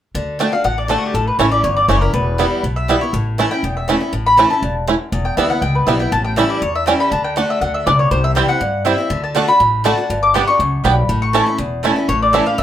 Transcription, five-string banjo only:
0.40 0.46 A3 medium
0.40 0.43 D4 medium
0.90 0.96 A3 medium
0.90 0.93 D4 medium
1.40 1.45 A3 medium
1.40 1.45 C#4 medium
1.40 1.46 E4 medium
1.89 1.95 A3 medium
1.89 1.95 C#4 medium
1.89 1.95 E4 medium
2.39 2.45 G3 medium
2.39 2.45 B3 medium
2.39 2.45 E4 medium
2.89 2.95 G3 medium
2.89 2.95 B3 medium
2.89 2.95 E4 medium
3.39 3.44 A3 medium
3.39 3.45 C#4 medium
3.39 3.45 E4 medium
3.89 3.94 A3 medium
3.89 3.94 C#4 medium
3.89 3.95 E4 medium
4.39 4.44 A3 medium
4.39 4.44 C#4 medium
4.39 4.44 E4 medium
4.88 4.94 A3 medium
4.88 4.94 C#4 medium
4.88 4.94 E4 medium
5.38 5.44 G3 medium
5.38 5.44 B3 medium
5.38 5.44 E4 medium
5.88 5.93 G3 medium
5.88 5.93 B3 medium
5.88 5.93 E4 medium
6.38 6.43 G3 medium
6.38 6.43 C#4 medium
6.38 6.43 E4 medium
6.87 6.93 G3 medium
6.87 6.93 C#4 medium
6.87 6.93 E4 medium
7.37 7.42 A3 medium
7.37 7.40 D4 medium
7.87 7.92 A3 medium
7.87 7.89 D4 medium
8.36 8.42 G3 medium
8.36 8.42 C4 medium
8.36 8.42 E4 medium
8.86 8.92 G3 medium
8.86 8.92 C4 medium
8.86 8.92 E4 medium
9.36 9.41 A3 medium
9.36 9.38 D4 medium
9.86 9.91 A3 medium
9.86 9.88 D4 medium
10.35 10.41 G3 medium
10.35 10.41 B3 medium
10.35 10.41 D4 medium
10.85 10.91 G3 medium
10.85 10.91 B3 medium
10.85 10.91 D4 medium
11.35 11.40 A3 medium
11.35 11.40 C#4 medium
11.35 11.40 E4 medium
11.85 11.90 A3 medium
11.85 11.90 C#4 medium
11.85 11.90 E4 medium
12.34 12.40 A3 medium
12.34 12.40 C#4 medium
12.34 12.40 E4 medium

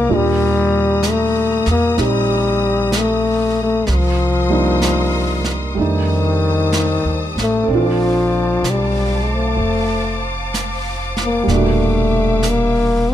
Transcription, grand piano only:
0.00 0.11 G#3 soft
0.00 0.11 C4 soft
0.00 0.09 D4 soft
0.00 0.11 F4 soft
0.09 3.87 A#2 soft
0.09 3.87 G3 soft
0.09 3.87 D4 soft
0.09 3.88 F4 soft
1.97 3.86 C4 soft
1.97 3.87 D#4 soft
1.97 3.88 G4 soft
4.49 5.73 G3 soft
4.49 5.77 A#3 soft
4.49 5.77 D4 soft
4.49 5.77 D#4 soft
5.75 7.67 G3 soft
5.75 7.68 A3 soft
5.75 7.69 D4 soft
5.80 7.70 D#4 soft
7.64 11.45 A4 soft
7.68 11.47 C4 soft
7.68 11.49 D4 soft
7.75 11.51 F4 soft
11.43 13.14 A#2 soft
11.43 13.14 G3 soft
11.51 13.14 D4 soft
11.51 13.14 F#4 soft

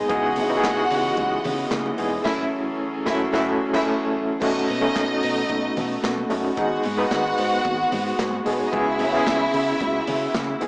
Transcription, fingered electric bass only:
0.10 0.39 C#2 loud
0.37 0.56 C#3 loud
0.64 0.83 C#2 loud
0.91 1.10 C#3 loud
1.18 1.37 C#2 loud
1.45 1.64 C#3 loud
1.72 1.91 C#3 loud
1.99 2.18 E1 loud
2.26 2.44 F#1 loud
3.07 3.25 F#1 loud
3.34 3.52 F#1 loud
3.75 3.93 F#1 medium
4.42 4.61 B1 loud
4.70 4.88 B2 medium
4.96 5.15 B1 loud
5.24 5.42 B2 medium
5.50 5.69 B1 loud
5.77 5.96 B2 loud
6.04 6.23 B2 loud
6.31 6.50 F#1 loud
6.58 6.77 G#1 loud
6.86 7.04 G#2 loud
7.12 7.31 G#1 loud
7.39 7.58 G#2 loud
7.66 7.85 G#1 loud
7.93 8.11 G#2 loud
8.19 8.38 G#2 loud
8.47 8.65 B1 medium
8.73 9.01 C#2 loud
9.00 9.19 C#3 loud
9.27 9.46 C#2 loud
9.54 9.73 C#3 loud
9.81 10.00 C#2 loud
10.07 10.27 C#3 loud
10.35 10.54 C#3 loud
10.61 10.68 E1 loud

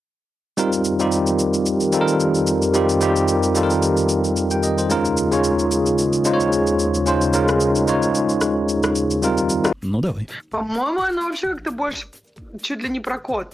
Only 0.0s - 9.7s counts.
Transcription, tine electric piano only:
0.57 0.91 G3 medium
0.57 0.91 C4 medium
0.57 0.91 D#4 medium
0.57 0.91 F4 medium
0.57 0.92 A#4 medium
0.99 1.75 G3 medium
0.99 1.75 C4 medium
0.99 1.75 D#4 medium
0.99 1.75 F4 medium
0.99 1.76 G4 medium
1.92 2.59 G3 medium
1.92 2.59 C4 medium
1.92 2.59 D#4 medium
1.92 2.59 F4 medium
1.92 2.01 A4 medium
2.01 2.63 A#4 loud
2.74 2.96 G3 medium
2.74 2.96 C4 medium
2.74 2.96 D#4 medium
2.74 2.97 F4 medium
2.74 2.97 G4 medium
3.01 3.45 G3 medium
3.01 3.45 C4 medium
3.01 3.46 D#4 medium
3.01 3.46 F4 medium
3.01 3.46 G4 medium
3.55 4.42 G3 medium
3.55 4.42 C4 medium
3.55 4.42 D#4 medium
3.55 4.43 F4 medium
3.55 3.63 A4 medium
3.63 4.46 A#4 medium
4.51 4.63 G5 medium
4.64 4.78 D#5 medium
4.78 5.04 C5 medium
4.90 5.23 G#3 medium
4.90 5.23 C#4 medium
4.90 5.23 D#4 medium
4.90 5.24 F4 medium
4.90 5.24 A#4 medium
5.31 6.07 G#3 medium
5.31 6.07 C#4 medium
5.31 6.08 D#4 medium
5.31 6.08 F4 medium
5.31 6.08 C#5 medium
6.25 6.91 G#3 medium
6.25 6.91 C#4 medium
6.25 6.92 D#4 medium
6.25 6.92 F4 medium
6.25 6.33 C5 medium
6.33 6.95 C#5 medium
7.06 7.28 G#3 medium
7.06 7.29 C#4 medium
7.06 7.29 D#4 medium
7.06 7.29 F4 medium
7.06 7.30 C5 medium
7.33 7.78 G#3 medium
7.33 7.78 C#4 medium
7.33 7.78 D#4 medium
7.33 7.78 F4 medium
7.33 7.79 A#4 medium
7.87 8.74 G#3 medium
7.87 8.75 C#4 medium
7.87 8.75 D#4 medium
7.87 8.75 F4 medium
7.87 8.75 C#5 medium
9.22 9.55 G3 medium
9.22 9.56 C4 medium
9.22 9.56 D#4 medium
9.22 9.56 F4 medium
9.22 9.56 A#4 medium
9.64 9.73 G3 medium
9.64 9.73 C4 medium
9.64 9.73 D#4 medium
9.64 9.73 F4 medium
9.64 9.71 F#4 medium

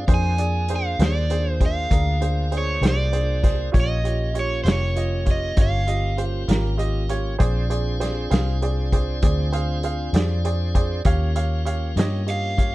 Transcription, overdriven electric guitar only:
0.00 0.13 F5 medium
0.14 0.74 G#5 loud
0.76 1.04 F5 medium
1.06 1.52 D5 medium
1.52 1.66 C5 medium
1.66 2.57 F5 medium
2.58 2.86 C#5 medium
2.88 3.79 D5 medium
3.80 4.40 D#5 medium
4.40 4.62 C#5 medium
4.64 4.68 C5 medium
4.72 5.31 C#5 medium
5.31 5.57 D#5 medium
5.62 6.24 F5 medium
12.30 12.75 F5 medium

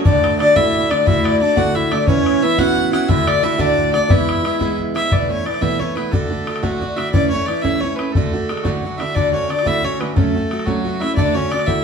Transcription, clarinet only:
0.04 0.37 D4 medium
0.40 0.55 D4 medium
0.56 0.92 E4 medium
0.91 1.08 D4 medium
1.07 1.44 E4 loud
1.42 1.57 D4 medium
1.58 1.78 F#4 medium
1.76 1.94 E4 medium
1.93 2.11 D4 medium
2.09 2.46 C#4 loud
2.44 2.59 E4 medium
2.60 2.91 F#4 medium
2.94 3.12 F#4 medium
3.10 3.28 E4 loud
3.44 3.59 E4 medium
3.60 3.92 D4 medium
3.95 4.12 D4 medium
4.10 4.79 E4 loud
9.16 9.33 D4 medium
9.34 9.52 C#4 medium
9.50 9.64 D4 medium
9.63 9.69 F#4 soft
9.67 9.84 E4 medium
9.85 10.19 C#4 medium
10.18 10.66 A3 medium
10.67 11.03 F#3 medium
11.01 11.19 E4 medium
11.18 11.38 D4 loud
11.36 11.67 C#4 medium
11.68 11.83 E4 medium

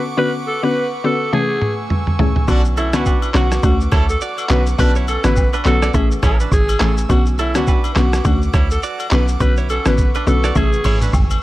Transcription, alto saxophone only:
0.18 0.32 B4 loud
0.47 0.61 A4 medium
0.64 0.88 B4 medium
1.05 1.29 A4 medium
1.34 1.76 G#4 loud
2.49 2.63 F#4 loud
2.78 2.92 E4 medium
2.95 3.19 F#4 medium
3.36 3.60 F#4 medium
3.64 3.78 F#4 medium
4.10 4.20 A4 medium
4.51 4.65 B4 medium
4.80 4.93 B4 loud
5.09 5.22 A4 medium
5.25 5.49 B4 medium
5.66 5.90 A4 loud
6.53 6.95 G#4 medium
7.11 7.24 F#4 loud
7.39 7.53 E4 medium
7.56 7.80 F#4 medium
7.97 8.21 F#4 medium
8.26 8.40 F#4 medium
8.72 8.82 A4 medium
9.13 9.26 B4 medium
9.41 9.55 B4 loud
9.70 9.84 A4 medium
9.87 10.11 B4 medium
10.28 10.52 A4 medium
10.57 10.99 G#4 loud

